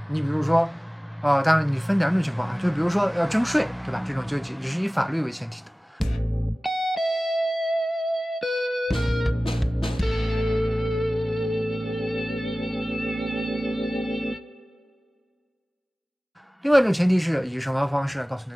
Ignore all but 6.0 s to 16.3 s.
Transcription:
6.00 upright bass A1, tonewheel organ A3 B3 C#4 G4, kick, closed hi-hat, crash
6.66 electric slide guitar F#5
6.97 electric slide guitar E5
8.43 electric slide guitar B4
8.90 upright bass A#1, tonewheel organ A#3 C4 D4 G#4, kick, snare
8.95 electric slide guitar A#4
9.08 kick
9.26 kick
9.46 snare
9.62 kick
9.82 snare
9.99 upright bass A1, tonewheel organ A3 B3 C#4 G4, kick, crash
10.03 electric slide guitar A4

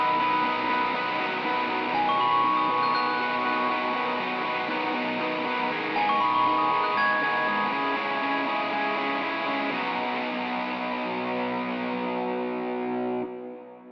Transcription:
Already playing: distorted electric guitar B2 D#3 F#3 B3 D#4 B4, glockenspiel B5
0.21 distorted electric guitar B2 D#3 F#3 B3 D#4 B4
0.45 distorted electric guitar B2 D#3 F#3 B3 D#4 B4
0.69 distorted electric guitar B2 D#3 F#3 B3 D#4 B4
0.93 distorted electric guitar B2 D#3 F#3 B3 D#4 B4
1.19 distorted electric guitar B2 D#3 F#3 B3 D#4 B4
1.44 distorted electric guitar B2 D#3 F#3 B3 D#4 B4
1.68 distorted electric guitar B2 D#3 F#3 B3 D#4 B4
1.92 distorted electric guitar B2 D#3 F#3 B3 D#4 B4, glockenspiel G#5
2.09 glockenspiel C#6
2.18 distorted electric guitar B2 D#3 F#3 B3 D#4 B4, glockenspiel B5
2.33 glockenspiel C#6
2.43 distorted electric guitar B2 D#3 F#3 B3 D#4 B4
2.57 glockenspiel D#6
2.69 distorted electric guitar B2 D#3 F#3 B3 D#4 B4
2.83 glockenspiel F#6
2.94 distorted electric guitar B2 D#3 F#3 B3 D#4 B4, glockenspiel F#6
3.19 distorted electric guitar B2 D#3 F#3 B3 D#4 B4
3.43 distorted electric guitar B2 D#3 F#3 B3 D#4 B4
3.69 distorted electric guitar B2 D#3 F#3 B3 D#4 B4
3.94 distorted electric guitar B2 D#3 F#3 B3 D#4 B4
4.19 distorted electric guitar B2 D#3 F#3 B3 D#4 B4
4.43 distorted electric guitar B2 D#3 F#3 B3 D#4 B4
4.68 distorted electric guitar B2 D#3 F#3 B3 D#4 B4
4.94 distorted electric guitar B2 D#3 F#3 B3 D#4 B4
5.20 distorted electric guitar B2 D#3 F#3 B3 D#4 B4
5.45 distorted electric guitar B2 D#3 F#3 B3 D#4 B4
5.70 distorted electric guitar G#2 D#3 G#3 B3 D#4 G#4
5.96 distorted electric guitar G#2 D#3 G#3 B3 D#4 G#4, glockenspiel G#5
6.09 glockenspiel C#6
6.20 distorted electric guitar G#2 D#3 G#3 B3 D#4 G#4, glockenspiel B5
6.35 glockenspiel C#6
6.47 distorted electric guitar G#2 D#3 G#3 B3 D#4 G#4
6.58 glockenspiel D#6
6.71 distorted electric guitar G#2 D#3 G#3 B3 D#4 G#4
6.84 glockenspiel F#6
6.96 distorted electric guitar G#2 D#3 G#3 B3 D#4 G#4, glockenspiel G#6
7.21 distorted electric guitar G#2 D#3 G#3 B3 D#4 G#4
7.46 distorted electric guitar G#2 D#3 G#3 B3 D#4 G#4
7.72 distorted electric guitar C#3 G#3 C#4 E4 G#4
7.96 distorted electric guitar C#3 G#3 C#4 E4 G#4
8.22 distorted electric guitar C#3 G#3 C#4 E4 G#4
8.47 distorted electric guitar C#3 G#3 C#4 E4 G#4
8.72 distorted electric guitar C#3 G#3 C#4 E4 G#4
8.97 distorted electric guitar C#3 G#3 C#4 E4 G#4
9.22 distorted electric guitar C#3 G#3 C#4 E4 G#4
9.46 distorted electric guitar C#3 G#3 C#4 E4 G#4
9.70 distorted electric guitar B2 F#3 B3 D#4
9.75 distorted electric guitar F#4

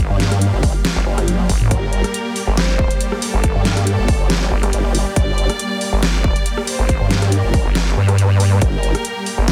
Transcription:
Already playing: supersaw synth G3 A#3 G4 F5
0.10 wobble bass G2
0.20 snare, closed hi-hat
0.32 cross-stick, closed hi-hat
0.42 closed hi-hat
0.53 wobble bass G1
0.63 kick, open hi-hat
0.85 snare, closed hi-hat
0.96 wobble bass G1
1.06 wobble bass G1
1.18 cross-stick, closed hi-hat
1.28 closed hi-hat, high tom
1.40 high tom
1.49 wobble bass G1, kick, open hi-hat
1.61 mid tom
1.71 wobble bass G1, violin section A#4, supersaw synth D5, kick, closed hi-hat
1.93 closed hi-hat
2.04 cross-stick, closed hi-hat
2.14 closed hi-hat
2.36 open hi-hat
2.47 wobble bass G1
2.57 violin section C5, snare, closed hi-hat
2.79 kick
2.91 closed hi-hat
3.01 closed hi-hat
3.12 cross-stick
3.22 violin section A4, open hi-hat
3.34 wobble bass G1
3.44 kick, closed hi-hat
3.55 wobble bass G2
3.65 snare, closed hi-hat
3.77 cross-stick, closed hi-hat
3.87 violin section A4, closed hi-hat
3.99 wobble bass G1
4.08 kick, open hi-hat
4.20 wobble bass G1
4.30 snare, closed hi-hat
4.52 wobble bass G1
4.63 cross-stick, closed hi-hat
4.73 wobble bass G1, closed hi-hat
4.95 open hi-hat
5.16 wobble bass G1, violin section D5, kick, closed hi-hat
5.38 closed hi-hat
5.50 cross-stick, closed hi-hat
5.59 closed hi-hat
5.81 open hi-hat
5.93 wobble bass G1
6.03 violin section D5, snare, closed hi-hat
6.24 kick
6.36 closed hi-hat
6.46 closed hi-hat
6.57 cross-stick
6.67 violin section C5, open hi-hat
6.79 wobble bass G1
6.89 kick, closed hi-hat
7.01 wobble bass G2
7.11 snare, closed hi-hat
7.22 cross-stick, closed hi-hat
7.32 violin section A#4, closed hi-hat
7.44 wobble bass G1
7.54 kick, open hi-hat
7.65 wobble bass G1
7.75 snare, closed hi-hat
7.97 wobble bass G2
8.09 cross-stick, closed hi-hat
8.18 closed hi-hat
8.40 open hi-hat
8.62 wobble bass G1, violin section A#4, supersaw synth G5, kick, closed hi-hat
8.83 closed hi-hat
8.95 cross-stick, closed hi-hat
9.05 closed hi-hat
9.26 open hi-hat
9.38 wobble bass G1
9.48 violin section C5, snare, closed hi-hat

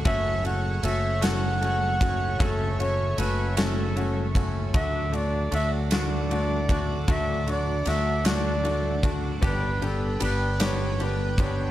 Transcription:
Already playing: analog synth pad A4 F#5
0.05 fretless electric bass F#1, clean electric guitar F#2 C#3 F#3 A3 C#4 F#4, grand piano A3 C#4 F#4, analog synth pad C#5 C#6, flugelhorn E5, kick, ride
0.44 grand piano A3 C#4 F#4, flugelhorn F#5, ride
0.83 fretless electric bass F#1, clean electric guitar F#3 A3 C#4 F#4, grand piano A3 C#4 F#4, flugelhorn E5, ride
1.21 clean electric guitar F#2 C#3 F#3 A3 C#4 F#4, grand piano A3 C#4 F#4, flugelhorn F#5, snare, ride
1.61 grand piano A3 C#4 F#4, ride
2.00 clean electric guitar F#3 A3 C#4 F#4, grand piano A3 C#4 F#4, kick, ride
2.39 fretless electric bass F#1, clean electric guitar F#2 C#3 F#3 A3 C#4 F#4, grand piano A3 C#4 F#4, flugelhorn A4, analog synth pad E5, kick, ride
2.79 grand piano A3 C#4 F#4, flugelhorn C#5, ride
3.18 fretless electric bass F#1, clean electric guitar F#3 A3 C#4 F#4, grand piano A3 C#4 F#4, flugelhorn B4, ride
3.57 clean electric guitar F#2 C#3 F#3 A3 C#4 F#4, grand piano A3 C#4 F#4, flugelhorn A4, snare, ride
3.96 grand piano A3 C#4 F#4, ride
4.34 clean electric guitar F#3 A3 C#4 F#4, grand piano A3 C#4 F#4, kick, ride
4.73 fretless electric bass D2, clean electric guitar D3 F#3 A3 D4 F#4, grand piano A3 D4 F#4, analog synth pad D4 F#5 D6, flugelhorn E5, kick, ride
5.12 grand piano A3 D4 F#4, flugelhorn D5, ride
5.51 fretless electric bass D2, clean electric guitar F#3 A3 D4 F#4, grand piano A3 D4 F#4, flugelhorn E5, ride
5.91 clean electric guitar D3 F#3 A3 D4 F#4, grand piano A3 D4 F#4, flugelhorn D5, snare, ride
6.31 grand piano A3 D4 F#4, ride
6.69 grand piano A3 D4 F#4, clean electric guitar A3 D4 F#4, kick, ride
7.08 fretless electric bass D2, clean electric guitar D3 F#3 A3 D4 F#4, grand piano A3 D4 F#4, flugelhorn E5, kick, ride
7.47 grand piano A3 D4 F#4, flugelhorn D5, ride
7.85 fretless electric bass D2, clean electric guitar F#3 A3 D4 F#4, grand piano A3 D4 F#4, flugelhorn E5, snare, ride
8.25 clean electric guitar D3 F#3 A3 D4 F#4, grand piano A3 D4 F#4, flugelhorn D5, snare, ride
8.64 grand piano A3 D4 F#4, ride
9.03 grand piano A3 D4 F#4, clean electric guitar A3 D4 F#4, kick, ride
9.41 fretless electric bass G1, clean electric guitar G2 D3 G3 B3 D4 G4, grand piano B3 D4 G4, analog synth pad B4 G5, kick, ride
9.46 flugelhorn B4
9.82 grand piano B3 D4 G4, flugelhorn A4, ride
10.20 fretless electric bass G1, clean electric guitar G3 B3 D4 G4, grand piano B3 D4 G4, flugelhorn B4, ride
10.60 clean electric guitar G2 D3 G3 B3 D4 G4, grand piano B3 D4 G4, flugelhorn C#5, snare, ride
11.00 grand piano B3 D4 G4, flugelhorn B4, ride
11.38 clean electric guitar G3 B3 D4 G4, grand piano B3 D4 G4, flugelhorn C#5, kick, ride

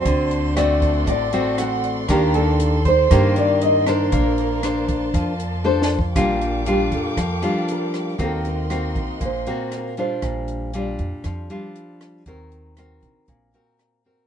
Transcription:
Already playing: nylon-string guitar A3 C4 F#4 C5, soprano saxophone C5, violin section D5 C6
0.05 upright bass D2, nylon-string guitar D3, violin section A4 F#5, kick, closed hi-hat
0.31 closed hi-hat
0.56 nylon-string guitar A3 C4 F#4 D5, soprano saxophone D5, cross-stick, closed hi-hat
0.82 kick, closed hi-hat
1.07 upright bass A1, nylon-string guitar A2 D5, soprano saxophone D5, kick, closed hi-hat
1.33 nylon-string guitar A3 C4 F#4, closed hi-hat
1.58 soprano saxophone F#5, nylon-string guitar F#5, cross-stick, closed hi-hat
1.84 closed hi-hat
2.09 upright bass D#2, nylon-string guitar D#3 A#3 D4 G4 A#4, violin section A#3 C5, soprano saxophone A#4, kick, cross-stick, closed hi-hat
2.34 soprano saxophone A4, nylon-string guitar A4, closed hi-hat
2.60 closed hi-hat
2.85 soprano saxophone C5, nylon-string guitar C5, kick, closed hi-hat
3.11 upright bass G2, nylon-string guitar D#3 A#3 D4 G4, kick, cross-stick, closed hi-hat
3.36 soprano saxophone D5, nylon-string guitar D5, closed hi-hat
3.61 soprano saxophone D#5, nylon-string guitar D#5, closed hi-hat
3.86 nylon-string guitar D4 A#4 C5, soprano saxophone A#4, cross-stick, closed hi-hat
4.12 upright bass A#1, nylon-string guitar A#3, violin section A5, kick, closed hi-hat
4.38 closed hi-hat
4.63 nylon-string guitar D4 C5, cross-stick, closed hi-hat
4.88 kick, closed hi-hat
5.14 upright bass F2, nylon-string guitar F3, kick, closed hi-hat
5.40 closed hi-hat
5.64 nylon-string guitar D4 A4 C5, high tom
5.82 snare
5.99 kick
6.16 upright bass A#1, nylon-string guitar A#2 G3 D4 F4, violin section A#3 F5 G5 D6, kick, cross-stick, closed hi-hat
6.41 closed hi-hat
6.66 nylon-string guitar G3 D4 F4, closed hi-hat
6.71 nylon-string guitar G4
6.92 nylon-string guitar A4, kick, closed hi-hat
7.17 upright bass F2, nylon-string guitar F3, kick, cross-stick, closed hi-hat
7.42 nylon-string guitar G3 D4 F4, closed hi-hat
7.68 nylon-string guitar A#4, closed hi-hat
7.94 cross-stick, closed hi-hat
8.18 upright bass D#2, nylon-string guitar D#3 A#3 C4 F#4, violin section A#4 D#5 F#5 C6, kick, closed hi-hat
8.23 nylon-string guitar A4
8.45 nylon-string guitar A#4, closed hi-hat
8.70 nylon-string guitar A#3 C4 F#4, cross-stick, closed hi-hat
8.95 upright bass A#1, kick, closed hi-hat
9.21 upright bass A#1, nylon-string guitar A#2, kick, closed hi-hat
9.25 nylon-string guitar C5
9.46 nylon-string guitar A#3 C4 F#4, closed hi-hat
9.72 cross-stick, closed hi-hat
9.77 nylon-string guitar A#4
9.97 nylon-string guitar G3 D4 F4 C5, closed hi-hat
10.22 upright bass A#1, nylon-string guitar A#2, kick, cross-stick, closed hi-hat
10.48 closed hi-hat
10.73 nylon-string guitar G3 D4 F4, closed hi-hat
10.78 nylon-string guitar D5
10.99 upright bass F2, kick, closed hi-hat
11.24 upright bass F2, nylon-string guitar F3, kick, cross-stick, closed hi-hat
11.50 nylon-string guitar G3 D4 F4, closed hi-hat
11.76 closed hi-hat
12.01 cross-stick, closed hi-hat
12.26 upright bass D#2, nylon-string guitar D#3 C4 F#4 A#4, kick, closed hi-hat
12.52 closed hi-hat
12.77 nylon-string guitar C4 F#4 A#4, cross-stick, closed hi-hat
13.03 upright bass A#1, kick, closed hi-hat
13.28 upright bass A#1, nylon-string guitar A#2, kick, closed hi-hat
13.54 nylon-string guitar C4 F#4 A#4, closed hi-hat
13.79 cross-stick, closed hi-hat
14.05 nylon-string guitar C4 F#4 A#4, closed hi-hat

